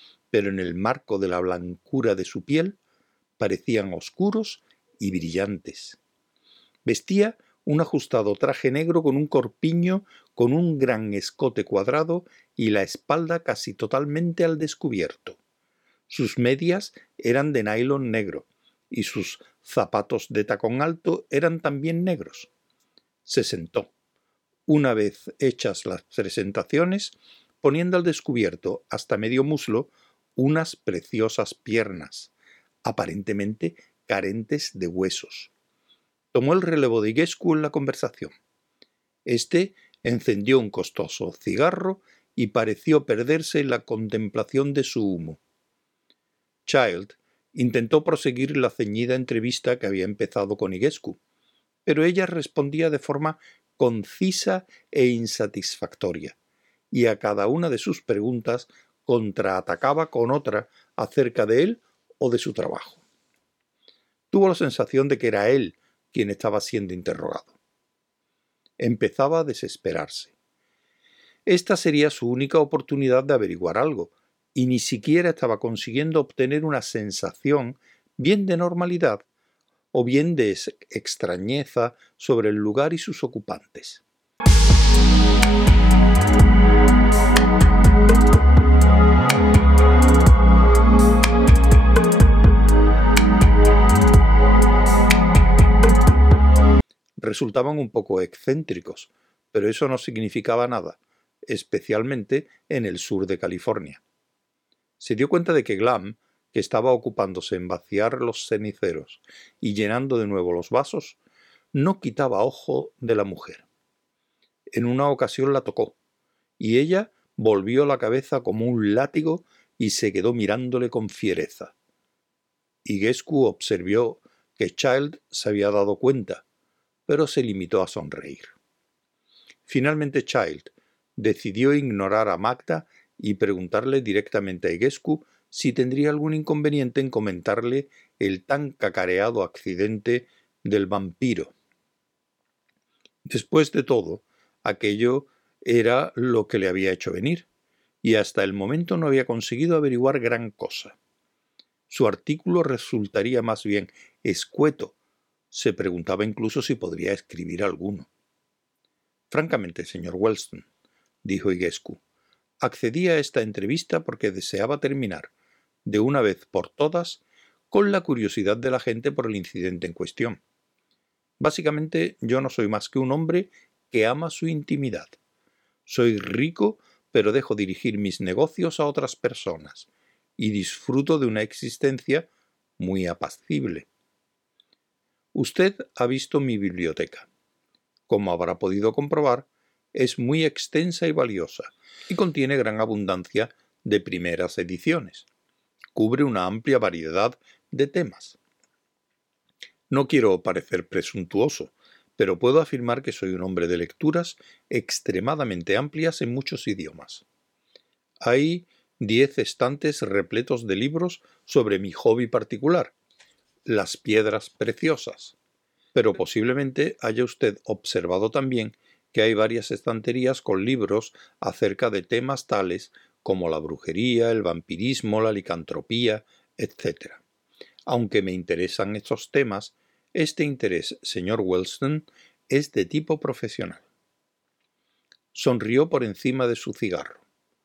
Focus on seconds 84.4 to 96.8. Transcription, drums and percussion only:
84.46 kick, closed hi-hat, crash
84.70 kick
84.94 closed hi-hat
85.42 finger snap, closed hi-hat
85.67 kick, closed hi-hat
85.91 closed hi-hat
86.15 closed hi-hat
86.21 closed hi-hat
86.27 closed hi-hat
86.33 closed hi-hat
86.39 kick, closed hi-hat
86.88 closed hi-hat
87.12 open hi-hat
87.36 finger snap, closed hi-hat
87.61 kick, closed hi-hat
87.84 kick, closed hi-hat
88.09 cross-stick, closed hi-hat
88.15 closed hi-hat
88.21 closed hi-hat
88.27 closed hi-hat
88.33 kick, closed hi-hat
88.57 kick
88.81 closed hi-hat
89.29 finger snap, closed hi-hat
89.54 kick, closed hi-hat
89.78 closed hi-hat
90.02 closed hi-hat
90.08 closed hi-hat
90.14 closed hi-hat
90.20 closed hi-hat
90.26 kick, closed hi-hat
90.75 closed hi-hat
90.99 open hi-hat
91.23 finger snap, closed hi-hat
91.47 kick, closed hi-hat
91.56 closed hi-hat
91.64 closed hi-hat
91.71 kick, closed hi-hat
91.96 cross-stick, closed hi-hat
92.04 closed hi-hat
92.12 closed hi-hat
92.20 kick, closed hi-hat
92.44 kick
92.69 closed hi-hat
93.17 finger snap, closed hi-hat
93.41 kick, closed hi-hat
93.65 closed hi-hat
93.89 closed hi-hat
93.95 closed hi-hat
94.01 closed hi-hat
94.08 closed hi-hat
94.14 kick, closed hi-hat
94.62 closed hi-hat
94.86 open hi-hat
95.10 finger snap, closed hi-hat
95.35 kick, closed hi-hat
95.59 kick, closed hi-hat
95.83 cross-stick, closed hi-hat
95.89 closed hi-hat
95.95 closed hi-hat
96.01 closed hi-hat
96.07 kick, closed hi-hat
96.31 kick
96.56 closed hi-hat

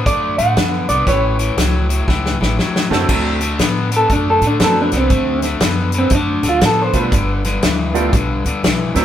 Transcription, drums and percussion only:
0.06 kick, closed hi-hat
0.39 closed hi-hat
0.57 snare, closed hi-hat
0.89 closed hi-hat
1.07 kick, snare, closed hi-hat
1.39 closed hi-hat
1.58 snare, closed hi-hat
1.90 closed hi-hat
2.08 kick, snare
2.26 snare
2.43 snare
2.59 snare
2.76 snare
2.92 snare
3.09 kick, crash
3.41 closed hi-hat
3.59 snare, closed hi-hat
3.92 closed hi-hat
4.10 kick, closed hi-hat
4.42 closed hi-hat
4.60 snare, closed hi-hat
4.92 snare, closed hi-hat
5.10 kick, closed hi-hat
5.42 snare, closed hi-hat
5.60 snare, closed hi-hat
5.92 closed hi-hat
6.10 kick, closed hi-hat
6.43 snare, closed hi-hat
6.61 snare, closed hi-hat
6.93 kick, closed hi-hat
7.12 kick, closed hi-hat
7.45 snare, closed hi-hat
7.62 snare, closed hi-hat
7.95 closed hi-hat
8.13 kick, closed hi-hat
8.46 closed hi-hat
8.64 snare, closed hi-hat
8.95 snare, closed hi-hat

